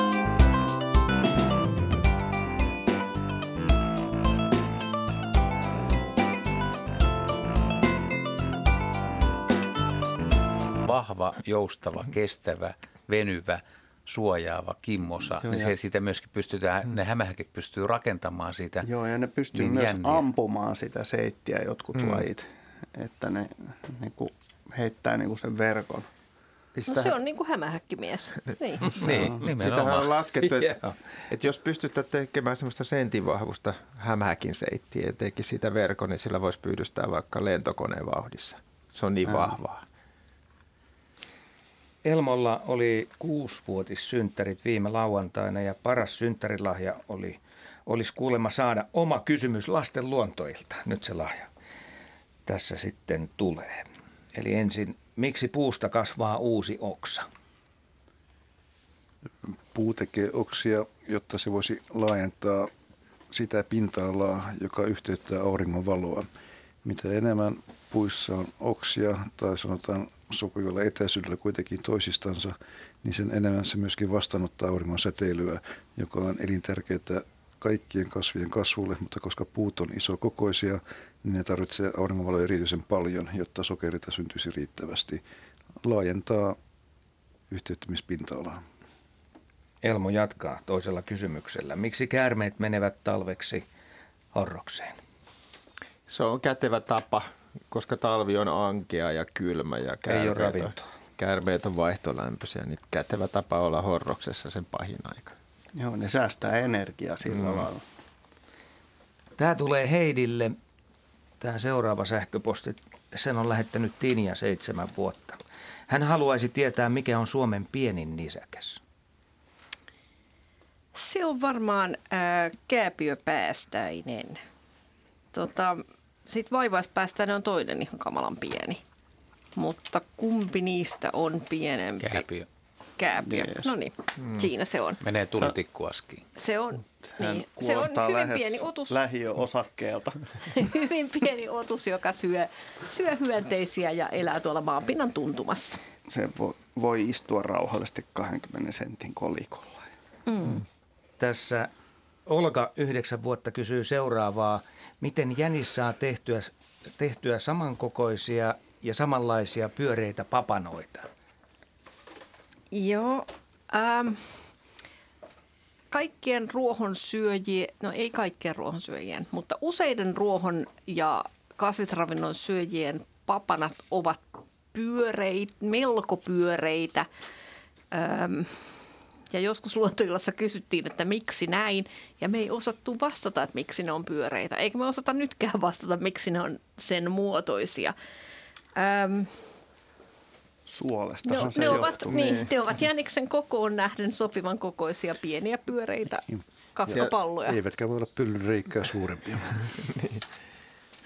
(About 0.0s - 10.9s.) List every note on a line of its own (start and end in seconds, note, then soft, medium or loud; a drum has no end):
0.00 0.15 G#2 loud
0.00 0.36 G#3 medium
0.00 0.39 C4 medium
0.00 0.36 F4 medium
0.00 0.11 C5 medium
0.00 0.13 C5 medium
0.12 0.40 G4 medium
0.12 0.36 C5 medium
0.12 closed hi-hat medium
0.25 0.36 G#1 medium
0.39 0.60 C2 loud
0.39 2.01 C3 medium
0.39 2.01 E4 medium
0.39 0.67 G4 medium
0.39 0.53 A4 medium
0.39 0.94 B4 medium
0.39 kick loud
0.39 closed hi-hat loud
0.54 0.81 C5 medium
0.68 2.01 G4 medium
0.68 closed hi-hat medium
0.81 0.96 D5 medium
0.94 2.03 G3 medium
0.94 2.04 A4 medium
0.94 1.08 C5 medium
0.94 kick medium
0.94 closed hi-hat medium
1.08 1.19 C2 medium
1.08 1.22 B4 medium
1.22 1.48 D3 medium
1.22 1.50 E5 medium
1.22 snare medium
1.35 1.56 C2 medium
1.35 snare medium
1.48 1.76 E3 medium
1.48 1.65 D5 medium
1.64 1.79 C5 medium
1.64 mid tom medium
1.76 2.04 F3 medium
1.76 1.93 B4 medium
1.76 mid tom medium
1.91 2.05 D5 medium
1.91 floor tom loud
2.04 2.46 G1 medium
2.04 3.69 G3 medium
2.04 2.58 D4 medium
2.04 2.33 F4 medium
2.04 2.20 G4 medium
2.04 2.87 B4 medium
2.04 kick medium
2.04 closed hi-hat medium
2.20 2.32 A4 medium
2.33 3.67 F4 medium
2.33 2.60 G4 medium
2.33 closed hi-hat medium
2.46 2.67 F1 medium
2.59 3.66 D4 medium
2.59 2.87 B4 medium
2.59 kick medium
2.59 closed hi-hat soft
2.87 2.98 G2 medium
2.87 3.01 G4 medium
2.87 3.67 B4 medium
2.87 snare medium
2.87 closed hi-hat medium
3.00 3.15 B4 medium
3.15 3.36 G1 loud
3.15 3.70 D3 medium
3.15 3.29 A4 medium
3.15 closed hi-hat soft
3.29 3.42 B4 medium
3.42 3.56 D5 medium
3.42 closed hi-hat soft
3.56 3.66 E2 medium
3.56 3.69 B4 medium
3.69 4.01 A1 medium
3.69 4.79 A2 medium
3.69 3.98 E5 medium
3.69 kick loud
3.69 closed hi-hat medium
3.97 5.35 E4 medium
3.97 4.25 D5 medium
3.97 closed hi-hat medium
4.12 4.43 A1 medium
4.24 5.32 A3 medium
4.24 4.38 C5 medium
4.24 kick medium
4.24 closed hi-hat medium
4.39 4.53 E5 medium
4.52 4.75 A1 medium
4.52 5.36 A4 medium
4.52 4.66 C5 medium
4.52 snare loud
4.52 closed hi-hat medium
4.66 4.81 A4 medium
4.79 5.35 A2 medium
4.79 4.93 C5 medium
4.79 closed hi-hat medium
4.94 5.09 D5 medium
5.07 5.19 A1 loud
5.07 5.23 E5 medium
5.07 closed hi-hat medium
5.23 5.36 F5 medium
5.34 5.77 G1 medium
5.34 6.44 G3 medium
5.34 5.90 C4 medium
5.34 5.64 E4 medium
5.34 5.50 G4 medium
5.34 6.18 B4 medium
5.34 kick loud
5.34 closed hi-hat medium
5.51 5.65 A4 medium
5.62 7.02 E4 medium
5.62 5.93 G4 medium
5.62 closed hi-hat medium
5.77 5.98 B1 medium
5.90 7.01 C4 medium
5.90 6.19 B4 medium
5.90 kick medium
5.90 closed hi-hat medium
6.17 6.29 G2 medium
6.17 6.33 G4 medium
6.17 6.98 B4 medium
6.17 snare medium
6.17 closed hi-hat medium
6.33 6.46 B4 medium
6.44 6.67 G1 loud
6.44 7.01 G3 medium
6.44 6.60 A4 medium
6.44 closed hi-hat medium
6.61 6.74 B4 medium
6.72 6.87 D5 medium
6.72 closed hi-hat medium
6.87 6.98 G1 medium
6.87 7.01 C5 medium
7.00 7.32 F1 medium
7.00 8.69 F3 medium
7.00 7.55 A3 medium
7.00 7.29 E4 medium
7.00 8.67 F4 medium
7.00 7.29 E5 medium
7.00 kick loud
7.00 closed hi-hat medium
7.04 7.85 A4 medium
7.28 8.65 E4 medium
7.28 7.56 D5 medium
7.28 closed hi-hat medium
7.43 7.75 A1 medium
7.56 8.64 A3 medium
7.56 7.70 C5 medium
7.56 kick medium
7.56 closed hi-hat medium
7.70 7.84 E5 medium
7.82 8.05 F1 medium
7.82 8.64 B4 medium
7.82 7.98 C5 medium
7.82 snare loud
7.82 closed hi-hat medium
7.98 8.10 A4 medium
8.10 8.64 C3 medium
8.10 8.25 C5 medium
8.10 closed hi-hat soft
8.25 8.39 D5 medium
8.38 8.50 F1 loud
8.38 8.53 E5 medium
8.38 closed hi-hat medium
8.53 8.67 F5 medium
8.66 9.09 G1 medium
8.66 10.31 G3 medium
8.66 9.20 D4 medium
8.66 8.94 F4 medium
8.66 8.80 G4 medium
8.66 9.47 B4 medium
8.66 kick loud
8.66 closed hi-hat medium
8.81 8.94 A4 medium
8.93 10.30 F4 medium
8.93 9.22 G4 medium
8.93 closed hi-hat medium
9.09 9.30 F1 medium
9.21 10.29 D4 medium
9.21 9.50 B4 medium
9.21 kick medium
9.21 closed hi-hat medium
9.49 9.61 G2 medium
9.49 9.63 G4 medium
9.49 10.29 B4 medium
9.49 snare loud
9.49 closed hi-hat medium
9.63 9.75 B4 medium
9.75 10.00 G1 loud
9.75 10.32 D3 medium
9.75 9.90 A4 medium
9.75 closed hi-hat medium
9.90 10.02 B4 medium
10.02 10.16 D5 medium
10.02 closed hi-hat medium
10.16 10.30 E2 medium
10.16 10.31 B4 medium
10.31 10.64 A1 medium
10.31 10.86 A2 medium
10.31 10.86 A3 medium
10.31 10.59 E4 medium
10.31 10.86 F4 medium
10.31 10.86 A4 medium
10.31 10.60 E5 medium
10.31 kick loud
10.31 closed hi-hat medium
10.60 10.86 E4 medium
10.60 10.86 D5 medium
10.60 closed hi-hat medium
10.74 10.86 A1 medium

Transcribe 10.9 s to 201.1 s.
vahva, joustava, kestävä, venyvä, suojaava, kimmosa, Joo, niin se, siitä myöskin pystytään, ne hämähäkit pystyy rakentamaan siitä Joo, ja ne pystyy niin myös jänniä. ampumaan sitä seittiä jotkut mm. lajit, että ne niin kuin heittää niin kuin sen verkon. No se on niin kuin hämähäkkimies. Niin. Niin, Sitähän on laskettu, että, että jos pystytään tekemään semmoista sentinvahvusta hämähäkin seittiä ja teki siitä verkon, niin sillä voisi pyydystää vaikka lentokoneen vauhdissa. Se on niin vahvaa. Elmolla oli kuusivuotissynttärit viime lauantaina ja paras synttärilahja oli, olisi kuulemma saada oma kysymys lasten luontoilta. Nyt se lahja tässä sitten tulee. Eli ensin, miksi puusta kasvaa uusi oksa? Puu tekee oksia, jotta se voisi laajentaa sitä pinta-alaa, joka yhteyttää auringon valoa. Mitä enemmän puissa on oksia tai sanotaan sopivalla etäisyydellä kuitenkin toisistansa, niin sen enemmän se myöskin vastaanottaa auringon säteilyä, joka on elintärkeää kaikkien kasvien kasvulle, mutta koska puut on isokokoisia, niin ne tarvitsee auringonvaloa erityisen paljon, jotta sokerita syntyisi riittävästi. Laajentaa yhteyttämispinta-alaa. Elmo jatkaa toisella kysymyksellä. Miksi käärmeet menevät talveksi horrokseen? Se on kätevä tapa, koska talvi on ankea ja kylmä ja käärmeet, on, ravintoa. käärmeet on vaihtolämpöisiä. Niin kätevä tapa olla horroksessa sen pahin aika. Joo, ne säästää energiaa sillä mm. lailla. Tämä tulee Heidille, tämä seuraava sähköposti. Sen on lähettänyt Tinja seitsemän vuotta. Hän haluaisi tietää, mikä on Suomen pienin nisäkäs. Se on varmaan ää, kääpiöpäästäinen. Tota, Sitten vaivaispäästäinen on toinen ihan kamalan pieni. Mutta kumpi niistä on pienempi? Kääpiö. Kääpiö. Yes. No niin, mm. siinä se on. Menee tulitikkuaskiin. Se on, Hän niin, se on hyvin lähes pieni otus. lähiöosakkeelta. hyvin pieni otus, joka syö, syö hyönteisiä ja elää tuolla maanpinnan tuntumassa. Se voi, voi istua rauhallisesti 20 sentin kolikolla. Mm. Tässä Olga yhdeksän vuotta kysyy seuraavaa. Miten jänis saa tehtyä, tehtyä samankokoisia ja samanlaisia pyöreitä papanoita? Joo. Ähm, kaikkien ruohonsyöjien, no ei kaikkien ruohonsyöjien, mutta useiden ruohon ja kasvisravinnon syöjien papanat ovat pyöreitä, melko pyöreitä. Ähm, Ja joskus luontoillassa kysyttiin, että miksi näin, ja me ei osattu vastata, että miksi ne on pyöreitä. Eikä me osata nytkään vastata, miksi ne on sen muotoisia. Öm, Suolesta ne, se ne, ovat, johtuu. niin, ne ovat jäniksen kokoon nähden sopivan kokoisia pieniä pyöreitä kakkapalloja. Eivätkä voi olla pyllyreikää suurempia.